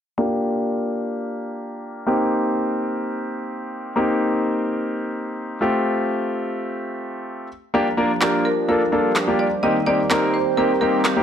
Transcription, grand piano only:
0.18 2.03 A#3 medium
0.18 2.03 D4 medium
0.18 2.04 F4 medium
0.18 2.04 G4 medium
2.07 3.92 A#3 medium
2.07 3.92 C4 medium
2.07 3.92 D#4 medium
2.07 3.93 G4 medium
3.96 5.58 A#3 medium
3.96 5.58 C4 medium
3.96 5.58 D#4 medium
3.96 5.59 G4 medium
5.61 7.46 A3 medium
5.61 7.47 C4 medium
5.61 7.47 F4 medium
5.61 7.47 G4 medium
7.74 7.86 A#3 medium
7.74 7.86 D4 medium
7.74 7.86 F4 medium
7.74 7.87 G4 medium
7.97 8.10 A#3 medium
7.97 8.10 D4 medium
7.97 8.10 F4 medium
7.97 8.10 A#4 medium
8.21 8.46 A#3 medium
8.21 8.46 D4 medium
8.21 8.46 F4 medium
8.21 8.46 A#4 medium
8.68 8.81 A#3 medium
8.68 8.81 D4 medium
8.68 8.81 F4 medium
8.68 8.81 A4 medium
8.92 9.11 A#3 medium
8.92 9.11 D4 medium
8.92 9.11 F4 medium
8.92 9.11 A4 medium
9.27 9.46 A#3 medium
9.27 9.46 D4 medium
9.27 9.46 F4 medium
9.27 9.46 G4 medium
9.63 9.75 A#3 medium
9.63 9.75 C4 medium
9.63 9.76 D#4 medium
9.63 9.76 G4 medium
9.87 9.99 A#3 medium
9.87 9.99 C4 medium
9.87 9.99 D#4 medium
9.87 9.99 G4 medium
10.10 10.35 A#3 medium
10.10 10.35 C4 medium
10.10 10.35 D#4 medium
10.10 10.35 A#4 medium
10.57 10.70 A#3 medium
10.57 10.70 C4 medium
10.57 10.70 D#4 medium
10.57 10.70 G4 medium
10.81 11.00 A#3 medium
10.81 11.00 C4 medium
10.81 11.00 D#4 medium
10.81 11.00 G4 medium
11.16 11.22 A#3 medium
11.16 11.22 C4 medium
11.16 11.22 D#4 medium
11.16 11.22 G4 medium

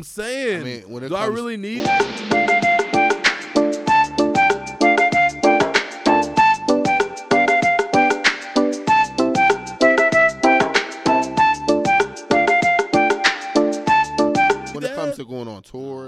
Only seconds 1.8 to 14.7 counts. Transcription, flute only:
1.85 1.98 G5 medium
2.31 2.46 F5 medium
2.48 2.61 F5 medium
2.62 2.77 F5 medium
2.94 3.08 G5 medium
3.87 4.02 A5 loud
4.35 4.48 G5 medium
4.81 4.96 F5 medium
4.98 5.11 F5 medium
5.12 5.27 F5 medium
5.44 5.58 G5 medium
6.06 6.20 A5 medium
6.37 6.52 A5 loud
6.85 6.98 G5 medium
7.31 7.46 F5 medium
7.48 7.60 F5 medium
7.62 7.77 F5 medium
7.94 8.08 G5 medium
8.88 9.02 A5 loud
9.35 9.48 G5 medium
9.81 9.95 E5 medium
9.98 10.11 E5 medium
10.12 10.27 E5 medium
10.44 10.58 G5 medium
11.07 11.21 A5 medium
11.38 11.52 A5 loud
11.85 11.98 G5 medium
12.31 12.46 F5 medium
12.48 12.61 F5 medium
12.63 12.77 F5 medium
12.94 13.08 G5 medium
13.87 14.02 A5 loud
14.36 14.48 G5 medium

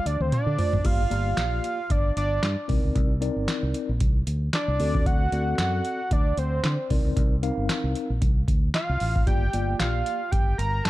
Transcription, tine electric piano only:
0.58 0.76 A3 medium
0.58 0.76 D4 medium
0.58 0.76 F4 medium
0.58 0.76 C5 medium
0.84 1.02 A#3 medium
0.84 1.02 F4 medium
0.84 1.02 G4 medium
0.84 1.02 D5 medium
1.10 1.78 A#3 medium
1.10 1.78 F4 medium
1.10 1.78 G4 medium
1.10 1.78 D5 medium
2.68 3.12 C4 medium
2.68 3.12 D#4 medium
2.68 3.12 A#4 medium
2.68 3.12 D5 medium
3.21 3.88 C4 medium
3.21 3.89 D#4 medium
3.21 3.89 A#4 medium
3.21 3.89 D5 medium
4.79 5.23 C4 medium
4.79 5.23 F#4 medium
4.79 5.23 A4 medium
4.79 5.23 D5 medium
5.32 5.99 C4 medium
5.32 5.99 F#4 medium
5.32 6.00 A4 medium
5.32 6.00 D5 medium
6.90 7.33 C4 medium
6.90 7.34 D#4 medium
6.90 7.34 A#4 medium
6.90 7.34 D5 medium
7.42 8.10 C4 medium
7.42 8.10 D#4 medium
7.42 8.10 A#4 medium
7.42 8.10 F5 loud
9.26 9.44 A#3 medium
9.26 9.44 F4 medium
9.26 9.45 G4 medium
9.26 9.45 D5 medium
9.53 10.20 A#3 medium
9.53 10.21 F4 medium
9.53 10.21 G4 medium
9.53 10.21 D5 medium

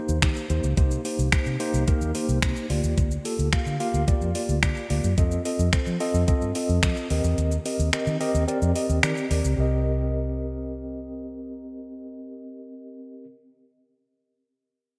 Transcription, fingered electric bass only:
0.09 0.18 D#2 loud
0.22 0.32 D#3 loud
0.50 0.59 D#2 medium
0.64 0.73 C#2 medium
0.77 0.96 C2 loud
1.19 1.28 C2 medium
1.46 1.56 C3 medium
1.74 1.83 C2 medium
2.01 2.11 D#2 medium
2.29 2.38 C2 medium
2.42 2.52 C3 loud
2.70 2.79 D2 loud
2.84 2.93 D#2 medium
2.98 3.16 D2 loud
3.39 3.48 D2 medium
3.66 3.76 D3 medium
3.94 4.03 D2 medium
4.21 4.31 F2 medium
4.49 4.58 D2 medium
4.63 4.72 D3 loud
4.90 5.00 D2 loud
5.04 5.13 F#2 medium
5.59 5.69 F2 medium
5.73 muted fingered electric bass stroke soft
5.87 5.96 F3 medium
6.14 6.24 F2 medium
6.42 6.51 G2 medium
6.69 6.79 F2 medium
6.83 6.92 F3 medium
7.11 7.20 D#2 medium
7.24 7.34 E2 medium
7.38 7.57 D#2 loud
7.79 7.89 D#2 loud
8.07 8.16 D#3 medium
8.34 8.44 D#2 medium
8.62 8.71 F2 medium
8.89 8.99 D#2 loud
9.03 9.13 D#3 loud
9.31 9.40 D#2 medium
9.44 9.54 C#2 medium
9.58 13.24 C2 loud

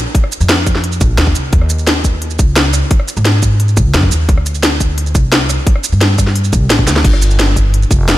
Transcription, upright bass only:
0.41 1.03 F2 medium
1.01 1.20 A#1 medium
1.18 1.34 D#2 medium
1.35 1.51 C2 medium
1.53 2.38 D#2 loud
2.39 2.81 C#2 medium
3.17 3.78 G#2 loud
3.77 3.96 C#2 loud
3.94 4.10 F#2 loud
4.12 4.27 D#2 medium
4.29 5.14 D2 loud
5.15 5.57 C2 medium
5.93 6.54 G2 loud
6.53 6.70 C2 loud
6.70 6.87 A1 medium
6.87 7.03 D2 medium
7.04 7.89 G1 loud
7.91 8.17 F1 medium

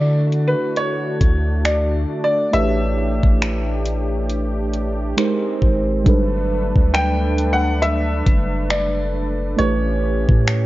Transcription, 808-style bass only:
0.00 0.55 D3 medium
1.21 2.06 D2 loud
2.54 3.20 A1 loud
3.23 5.14 A1 medium
5.62 6.04 G#1 loud
6.06 6.73 G1 loud
6.76 8.23 D2 medium
8.27 9.55 F#1 loud
9.59 10.26 A1 loud
10.29 10.66 A2 medium

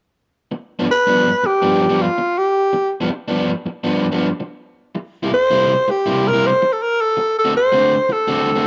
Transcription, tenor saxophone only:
0.91 1.48 B4 loud
1.46 2.03 G4 medium
2.01 2.39 F4 medium
2.38 2.93 G4 medium
5.33 5.92 C5 loud
5.90 6.29 G4 medium
6.28 6.48 A#4 medium
6.46 6.74 C5 medium
6.73 6.84 A4 medium
6.82 7.02 A#4 medium
7.01 7.37 A4 medium
7.39 7.55 A4 medium
7.57 8.13 C5 medium
8.12 8.66 A4 medium

